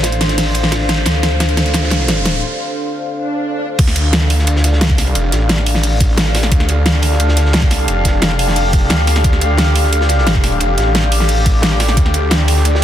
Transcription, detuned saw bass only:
0.00 1.05 A1 medium
1.06 2.41 D2 loud
3.79 4.74 D2 loud
4.74 5.01 C#2 loud
5.01 5.14 C2 loud
5.15 5.31 F1 loud
5.32 6.50 A1 loud
6.52 7.47 D2 loud
7.47 7.74 C#2 loud
7.74 7.87 C2 loud
7.88 8.04 F1 loud
8.05 8.89 F1 loud
8.90 9.23 D2 loud
9.24 10.59 D2 loud
10.61 10.76 F1 loud
10.78 11.96 A1 loud
11.97 12.83 D2 loud

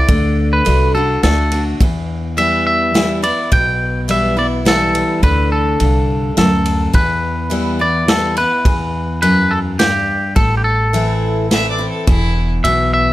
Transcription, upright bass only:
0.09 0.59 D2 medium
0.67 1.15 C2 medium
1.23 1.72 D2 medium
1.81 3.30 E2 medium
3.52 5.02 B1 medium
5.23 5.73 D2 medium
5.80 6.29 C2 medium
6.38 6.86 D2 medium
6.94 8.44 E2 medium
8.65 10.15 E2 medium
10.36 11.86 A1 medium
12.07 12.57 E1 medium
12.64 13.12 B1 medium

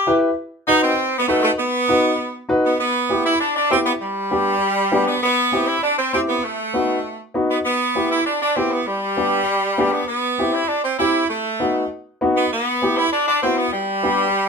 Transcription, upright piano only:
0.07 0.28 E4 medium
0.07 0.28 G4 medium
0.07 0.29 B4 medium
0.67 0.89 D#4 medium
0.67 0.89 F#4 medium
0.67 0.89 B4 medium
1.28 1.49 D#4 medium
1.28 1.49 F#4 medium
1.28 1.50 B4 medium
1.88 2.10 D#4 medium
1.88 2.10 F#4 medium
1.88 2.10 B4 medium
2.49 2.70 D#4 medium
2.49 2.71 F#4 medium
2.49 2.71 B4 medium
3.09 3.31 B3 medium
3.09 3.31 E4 medium
3.09 3.32 G4 medium
3.70 3.92 B3 medium
3.70 3.92 E4 medium
3.70 3.92 G4 medium
4.31 4.53 B3 medium
4.31 4.53 D4 medium
4.31 4.53 G4 medium
4.92 5.13 B3 medium
4.92 5.13 D4 medium
4.92 5.14 G4 medium
5.52 5.74 C4 medium
5.52 5.74 E4 medium
5.52 5.74 G4 medium
6.13 6.35 C4 medium
6.13 6.35 E4 medium
6.13 6.35 G4 medium
6.74 6.95 B3 medium
6.74 6.96 D#4 medium
6.74 6.96 F#4 medium
7.34 7.56 B3 medium
7.34 7.56 D#4 medium
7.34 7.57 F#4 medium
7.95 8.17 B3 medium
7.95 8.17 E4 medium
7.95 8.17 G4 medium
8.56 8.78 B3 medium
8.56 8.78 E4 medium
8.56 8.78 G4 medium
9.17 9.39 B3 medium
9.17 9.39 D4 medium
9.17 9.39 G4 medium
9.78 9.99 B3 medium
9.78 10.00 D4 medium
9.78 10.00 G4 medium
10.38 10.60 C4 medium
10.38 10.60 E4 medium
10.38 10.61 G4 medium
10.99 11.21 C4 medium
10.99 11.21 E4 medium
10.99 11.21 G4 medium
11.60 11.82 B3 medium
11.60 11.82 D#4 medium
11.60 11.82 F#4 medium
12.21 12.43 B3 medium
12.21 12.43 D#4 medium
12.21 12.43 F#4 medium
12.82 13.03 B3 medium
12.82 13.04 E4 medium
12.82 13.04 G4 medium
13.43 13.64 B3 medium
13.43 13.64 E4 medium
13.43 13.65 F#4 medium
14.03 14.25 B3 medium
14.03 14.25 D4 medium
14.03 14.25 G4 medium

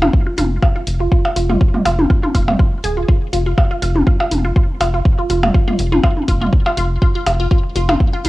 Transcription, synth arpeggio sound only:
0.02 0.06 F4 loud
0.27 0.33 F4 medium
0.38 0.43 F4 loud
0.62 0.69 F4 medium
0.76 0.80 F4 medium
1.00 1.06 F4 medium
1.12 1.16 F4 loud
1.36 1.43 F4 medium
1.50 1.54 F4 loud
1.74 1.80 F4 medium
1.85 1.90 F4 loud
2.10 2.17 F4 medium
2.23 2.27 F4 loud
2.35 2.42 F4 loud
2.48 2.52 C4 medium
2.59 2.64 F4 medium
2.84 2.88 G#4 medium
2.97 3.03 F4 medium
3.08 3.13 F4 loud
3.33 3.40 F4 loud
3.46 3.50 F4 loud
3.71 3.77 F4 loud
3.82 3.87 F4 loud
4.07 4.14 F4 loud
4.20 4.24 F4 loud
4.45 4.51 F4 loud
4.56 4.61 F4 loud
4.81 4.88 F4 loud
4.94 4.98 F4 loud
5.18 5.24 F4 medium
5.30 5.34 F4 loud
5.54 5.61 F4 loud
5.68 5.72 F4 loud
5.92 5.98 F4 loud
6.04 6.08 F4 loud
6.28 6.35 F4 loud
6.41 6.45 F4 medium
6.66 6.72 F4 loud
6.77 6.82 F4 loud
7.02 7.09 F4 loud
7.15 7.19 F4 loud
7.40 7.46 F4 loud
7.51 7.56 F4 medium
7.76 7.83 F4 loud
7.89 7.93 F4 loud
8.14 8.19 F4 loud
8.25 8.28 F4 loud

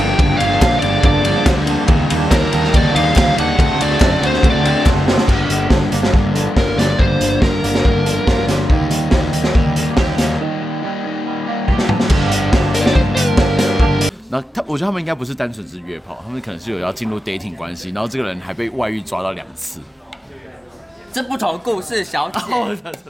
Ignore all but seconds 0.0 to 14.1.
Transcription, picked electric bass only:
0.00 0.13 G1 medium
0.18 0.33 G1 loud
0.41 0.55 G1 medium
0.61 0.76 A#1 medium
0.83 0.97 G1 loud
1.03 1.33 G1 medium
1.46 1.75 D2 medium
1.88 2.03 D#2 medium
2.11 2.25 D#2 loud
2.31 2.46 D#2 medium
2.54 2.68 D#2 loud
2.73 2.88 D#2 medium
2.95 3.10 D#2 medium
3.17 3.31 D#2 medium
3.39 3.53 D#2 medium
3.59 3.73 D2 loud
3.81 3.95 D2 medium
4.01 4.15 F#2 medium
4.22 4.36 D2 medium
4.43 4.72 D2 medium
4.86 5.15 F#1 medium
5.27 5.44 G1 medium
5.49 5.66 G1 medium
5.70 5.87 G1 medium
5.93 6.09 G1 medium
6.13 6.47 G1 medium
6.57 6.73 G1 medium
6.77 6.94 G1 medium
6.98 7.15 G1 medium
7.21 7.37 G1 medium
7.42 7.58 G1 medium
7.64 7.80 G1 medium
7.85 8.18 G1 medium
8.27 8.44 G1 medium
8.47 8.64 G1 medium
8.70 8.87 D#2 medium
8.90 9.07 D#2 medium
9.12 9.29 D#2 medium
9.33 9.50 D#2 medium
9.55 9.88 D#2 medium
9.97 10.14 D#2 medium
10.19 10.36 D#2 medium
12.10 12.49 G1 medium
12.52 12.91 G1 medium
12.96 13.15 G1 medium
13.15 13.35 G1 medium
13.36 13.56 G1 medium
13.58 13.77 G2 medium
13.79 13.99 G1 medium
14.00 14.09 G1 medium

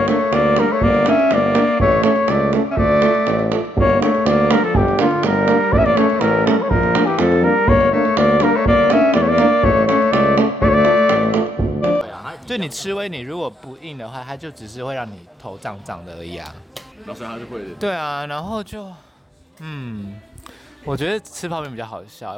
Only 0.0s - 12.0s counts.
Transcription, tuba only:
0.32 0.59 D2 medium
0.81 1.08 G1 medium
1.31 1.58 G1 medium
1.80 2.07 A1 medium
2.28 2.55 C#2 loud
2.77 3.04 D2 medium
3.27 3.54 A1 medium
3.76 4.03 G1 medium
4.25 4.52 D2 loud
4.74 5.01 G1 medium
5.23 5.50 G1 medium
5.72 5.99 A1 medium
6.21 6.48 A1 loud
6.71 6.97 A#1 medium
7.19 7.46 F2 loud
7.68 7.95 G1 medium
8.18 8.44 D2 loud
8.66 8.93 G1 medium
9.15 9.42 E2 loud
9.63 9.90 A1 medium
10.12 10.39 C#2 loud
10.62 10.88 D2 medium
11.09 11.37 A1 medium
11.58 11.85 D2 medium

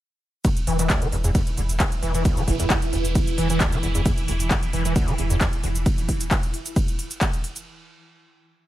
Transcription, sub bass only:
0.67 0.79 E1 loud
0.79 0.90 E1 medium
1.12 1.24 E1 loud
1.24 1.35 E1 medium
1.57 1.69 E1 loud
1.69 1.80 E1 medium
2.03 2.14 E1 loud
2.14 2.25 E1 medium
2.48 2.59 E1 loud
2.60 2.70 E1 medium
2.93 3.04 E1 loud
3.05 3.15 E1 medium
3.38 3.49 E1 loud
3.50 3.60 E1 medium
3.83 3.94 E1 medium
3.95 4.05 E1 medium
4.28 4.39 E1 loud
4.40 4.50 E1 medium
4.73 4.84 E1 loud
4.85 4.96 E1 medium
5.18 5.30 E1 loud
5.30 5.41 E1 medium
5.63 5.75 E1 medium
5.75 5.86 E1 medium

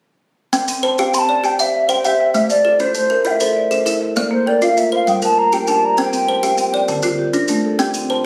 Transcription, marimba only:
0.69 0.99 C4 medium
0.84 1.29 A5 medium
0.99 1.44 F5 medium
1.15 1.44 C4 medium
1.29 1.74 G5 medium
1.44 1.89 A5 medium
1.59 1.89 C5 medium
1.75 2.20 F5 medium
1.89 2.35 E5 medium
2.06 2.35 G4 medium
2.20 2.65 G5 medium
2.35 2.65 F5 medium
2.50 2.80 A3 medium
2.65 3.10 F4 medium
2.95 3.25 A3 medium
3.11 3.56 E5 medium
3.26 3.71 F4 medium
3.41 3.71 A4 medium
3.56 4.01 D5 medium
3.71 4.16 C5 medium
3.86 4.16 E4 medium
4.01 4.46 E5 medium
4.16 4.46 D5 medium
4.31 4.61 A#3 medium
4.46 4.92 G5 medium
4.63 5.08 E5 medium
4.77 5.07 A#3 medium
4.92 5.37 F5 medium
5.07 5.37 G5 medium
5.23 5.53 G3 medium
5.38 5.83 C5 medium
5.53 5.98 A#4 medium
5.68 5.98 D4 medium
5.83 6.28 D5 medium
5.98 6.28 C5 medium
6.13 6.43 C4 medium
6.28 6.74 A5 medium
6.43 6.89 F5 medium
6.58 6.88 C4 medium
6.73 7.19 G5 medium
6.88 7.19 A5 medium
7.03 7.34 D3 medium
7.19 7.64 G4 medium
7.33 7.79 F4 medium
7.49 7.80 A3 medium
7.65 8.10 A4 medium
7.79 8.10 G4 medium
7.95 8.25 C4 medium
8.10 8.26 A5 medium

